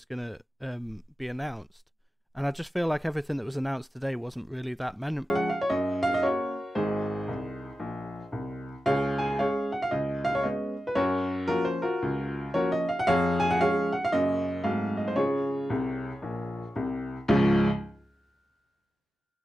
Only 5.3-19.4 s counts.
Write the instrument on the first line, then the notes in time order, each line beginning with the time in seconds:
upright piano
Already playing: F3 G#3 C#4
5.35 F#5
5.50 F5
5.61 C#5
5.70 F#2 D#5
6.03 F5
6.14 D#5
6.23 A#3 C#4 F#4 A#4 C#5
6.75 G#1 G#2 D#4 G#4 C5
7.28 C2
7.80 A#1
8.32 C2
8.86 C#2 G#4 C#5 F5
9.18 G#5
9.39 G#3 C#4 G#4 C#5 F5
9.72 F#5
9.82 F5
9.91 C#2 D#5
10.25 F5
10.35 C#5
10.43 G#3 B3 C#4 D#5
10.87 B4
10.95 F#2 F#4 A#4 C#5
11.48 F3 A#3 C#4 F4 F#4 A#4
11.65 C5
11.82 F4 F#4 A#4
12.02 C#2
12.54 F3 A#3 C#4 F#4 A#4 C#5
12.72 D#5
12.89 F5
12.99 F#5
13.07 F2 G#4 C#5 F5
13.40 G#5
13.51 F#5
13.61 F3 G#3 C#4 G#4 C#5 F5
13.93 F#5
14.05 F5
14.12 F#2 C#3 A#3 C#4 D#5
14.64 G#2 F#3 A3 C4 F5
14.97 D#5
15.08 C5
15.16 C#3 F4 G#4 C#5
15.70 C2 C3
16.22 A#1 A#2
16.76 C2 C3
17.28 C#2 G#2 F3 G#3 C#4 F4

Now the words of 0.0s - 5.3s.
going to um, be announced, and I just feel like everything that was announced today wasn't really that mem-